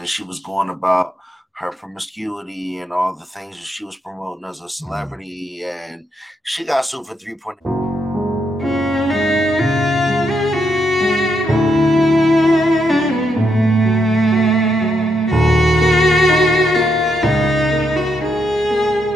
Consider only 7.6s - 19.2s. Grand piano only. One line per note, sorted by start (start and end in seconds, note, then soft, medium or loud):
7.65 9.55 F#1 medium
7.65 9.55 F#2 medium
8.14 8.91 G#3 medium
8.63 9.40 F4 medium
9.13 9.89 G#3 medium
9.60 10.35 C#3 medium
10.07 10.81 G#3 soft
10.54 11.29 F4 medium
11.00 11.47 G#3 medium
11.49 13.33 D2 medium
11.96 12.71 F#3 soft
12.43 13.18 F#4 medium
12.90 13.64 F#3 medium
13.36 14.11 A2 medium
13.85 14.61 F#3 medium
14.32 15.12 F#4 medium
14.81 15.32 F#3 medium
15.32 17.19 D#1 medium
15.32 17.19 D#2 medium
15.81 16.56 A#3 medium
16.29 17.04 D#4 medium
16.75 17.23 A#3 medium
17.23 19.16 C#2 medium
17.72 18.50 A#3 soft
18.21 19.01 D#4 soft
18.70 19.16 A#3 soft